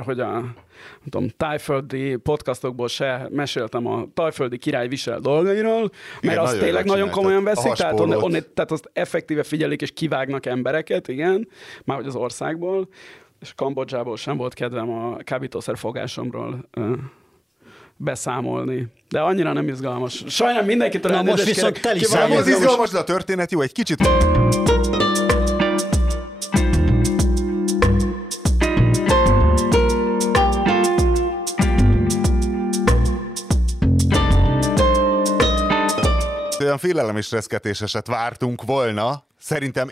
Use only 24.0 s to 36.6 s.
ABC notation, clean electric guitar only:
X:1
M:4/4
L:1/16
Q:"Swing 16ths" 1/4=95
K:Gm
V:1 name="Clean electric guitar"
[G,EFd]8- [G,EFd]2 [G,EFd] z4 z | [G,EFc]8- [G,EFc]2 z3 [G,EFe]3 | [G,B,Fa]8- [G,B,Fa]2 [G,B,FA] z4 z | [G,B,FG]8- [G,B,FG]2 z6 |
[G,DEA]8- [G,DEA]2 [G,DEA] z4 z |]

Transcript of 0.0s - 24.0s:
hogy a nem tudom, tájföldi podcastokból se meséltem a tájföldi király visel dolgairól, mert Igen, azt nagyon tényleg nagyon komolyan veszik, tehát, on, haspólót. on, tehát azt effektíve figyelik és kivágnak embereket, igen, már hogy az országból, és Kambodzsából sem volt kedvem a kábítószer fogásomról beszámolni. De annyira nem izgalmas. Sajnálom mindenkitől Na, most viszont teli izgalmas? izgalmas, de a történet jó. Egy kicsit